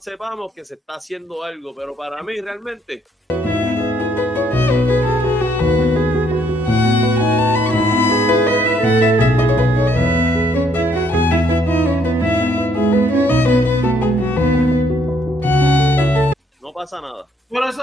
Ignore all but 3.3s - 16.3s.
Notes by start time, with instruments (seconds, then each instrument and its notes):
Already playing: grand piano E2 B3 E4 B4, cello F#4
3.44 grand piano G#2, cello E4, violin E5
3.63 grand piano B3
3.80 cello G#4, grand piano B4
3.98 grand piano E4, violin G#4
4.16 grand piano B4, violin B4
4.35 grand piano E4, violin C#5
4.52 grand piano B1, cello F#4, violin D#5
4.70 grand piano B3, violin B4
4.88 cello G#4, violin B4, grand piano B4
5.05 grand piano F#4, violin A4
5.23 cello F#4, violin G#4, grand piano B4
5.41 grand piano F#4, violin F#4
5.59 grand piano D#2, violin B4
5.78 grand piano B3
5.96 cello G#4, grand piano B4
6.14 grand piano F#4
6.31 cello F#4, grand piano B4
6.49 grand piano F#4
6.67 grand piano A2, violin F#5
6.85 grand piano B3
7.03 grand piano B4
7.20 grand piano D#4, violin G#5
7.38 grand piano B4, violin A5
7.55 grand piano D#4, violin B5
7.66 violin C#6
7.73 grand piano G#2, cello E4, violin B5
7.92 grand piano B3
8.09 cello G#4, grand piano B4
8.28 grand piano E4, violin B4
8.46 grand piano B4, cello B4, violin D#5
8.65 grand piano E4, violin E5
8.82 grand piano A2, cello A4, violin F#5
9.01 grand piano E4 A4, violin E5
9.18 grand piano B1, cello G#4, violin E5
9.37 grand piano E4 G#4, violin D#5
9.48 violin C#5
9.57 grand piano B1, violin B4
9.76 grand piano D#4 A4, violin C#5
9.87 violin D#5
9.95 grand piano E2, cello B4, violin E5
10.15 grand piano B3
10.35 grand piano G#4
10.54 cello C#4, grand piano B4, violin C#5
10.73 cello E4, grand piano G#4, violin E5
10.93 grand piano E4, cello F#4, violin F#5
11.12 grand piano E2, cello G#4, violin G#5
11.31 grand piano B3, cello E4, violin E5
11.49 cello E4, grand piano B4, violin E5
11.68 cello D#4, grand piano E4, violin D#5
11.85 cello C#4, grand piano B4, violin C#5
12.04 cello B3, grand piano E4, violin B4
12.21 grand piano G#2, cello E4, violin E5
12.40 grand piano B3
12.58 grand piano B4
12.75 cello G#3, grand piano E4, violin G#4
12.93 cello B3, violin B4, grand piano B4
13.11 cello C#4, grand piano E4, violin C#5
13.29 grand piano B1, cello D#4, violin D#5
13.47 grand piano B3, cello B3, violin B4
13.65 cello B3, grand piano B4, violin B4
13.83 cello A3, grand piano F#4, violin A4
14.01 cello G#3, violin G#4, grand piano B4
14.19 cello F#3, violin F#4, grand piano F#4
14.37 grand piano D#2, cello B3, violin B4
14.54 grand piano B3
14.72 grand piano B4
14.90 grand piano F#4
15.08 grand piano B4
15.28 grand piano F#4
15.44 grand piano C#2, cello F#4, violin F#5
15.61 grand piano C#4
15.79 grand piano A4
15.97 cello E4, grand piano C#5, violin E5
16.15 cello A4, grand piano A4, violin A5